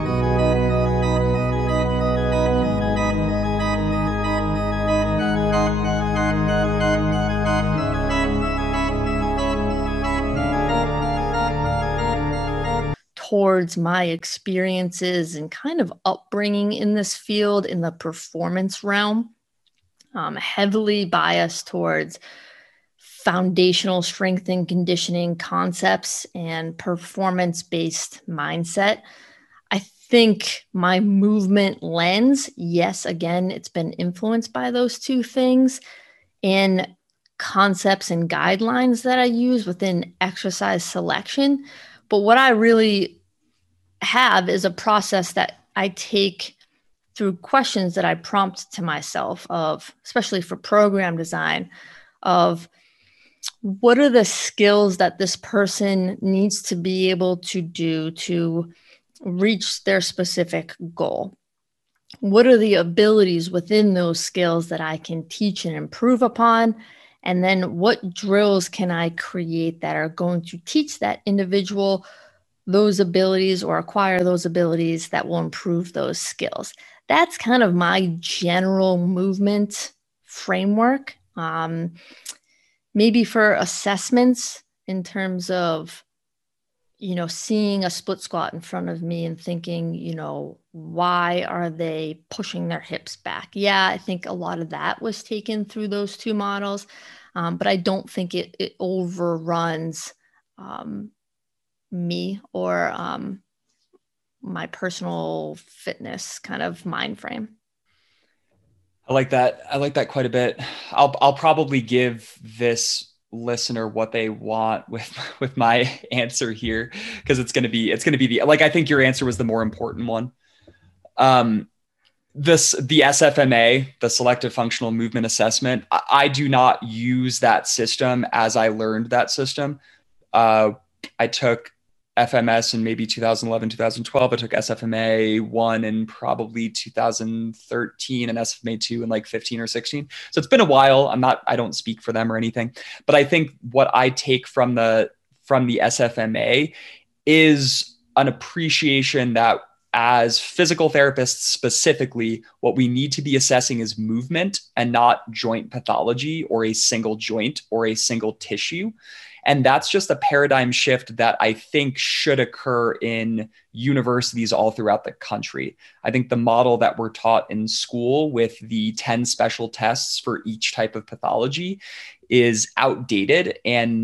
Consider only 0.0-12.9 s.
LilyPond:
<<
  \new Staff \with { instrumentName = "Pipe organ" } { \time 4/4 \key gis \minor \tempo 4 = 93 << { dis''16 gis'16 <dis'' b''>16 b16 dis''16 gis'16 <dis'' b''>16 b16 dis''16 gis'16 <dis'' b''>16 b16 dis''16 gis'16 <dis'' b''>16 b16 | dis''16 gis'16 <dis'' b''>16 dis16 dis''16 gis'16 <dis'' b''>16 dis16 dis''16 gis'16 <dis'' b''>16 dis16 dis''16 gis'16 <dis'' b''>16 dis16 | fis''16 gis'16 <fis'' bis''>16 dis16 fis''16 gis'16 <fis'' bis''>16 dis16 fis''16 gis'16 <fis'' bis''>16 dis16 fis''16 gis'16 <fis'' bis''>16 dis16 | e''16 gis'16 <e'' b''>16 gis,16 e''16 gis'16 <e'' b''>16 gis,16 e''16 gis'16 <e'' b''>16 gis,16 e''16 gis'16 <e'' b''>16 gis,16 |
eis''16 gis'16 <eis'' ais''>16 d16 eis''16 gis'16 <eis'' ais''>16 d16 eis''16 gis'16 <eis'' ais''>16 d16 eis''16 gis'16 <eis'' ais''>16 d16 | } \\ { b,8 dis'16 r8. dis'16 r16 b,8 dis'16 r8. dis'16 r16 | gis,8 dis'16 r8. dis'16 r16 dis16 r16 dis'16 r8. dis'16 r16 | gis,8 dis'16 r8. dis'16 r16 dis16 r16 dis'16 r8. dis'16 r16 | cis,8 cis'16 r8. cis'16 r16 gis,16 r16 cis'16 r8. cis'16 r16 |
d,8 ais16 r8. ais16 r16 d,8 ais16 r8. ais16 r16 | } >> }
  \new Staff \with { instrumentName = "Pipe organ" } { \clef bass \time 4/4 \key gis \minor b,,2 b,,2 | gis,,1 | gis,,1 | cis,,1 |
d,,2 d,,2 | }
>>